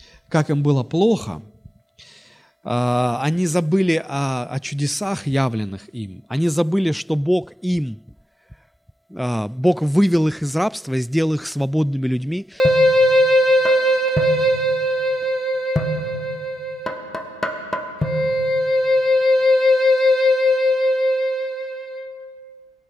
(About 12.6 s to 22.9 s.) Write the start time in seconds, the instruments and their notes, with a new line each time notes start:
Already playing: violin C5
12.65 darbuka dum
13.16 darbuka ka
13.65 darbuka tek
14.17 darbuka dum
14.69 darbuka ka
15.22 darbuka ka
15.76 darbuka dum
16.86 darbuka tek
17.15 darbuka ka
17.43 darbuka tek
17.73 darbuka ka
18.01 violin C5, darbuka dum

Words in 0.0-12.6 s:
как им было плохо, а, они забыли о, о чудесах, явленных им. Они забыли, что Бог им, а, Бог вывел их из рабства сделал их свободными людьми.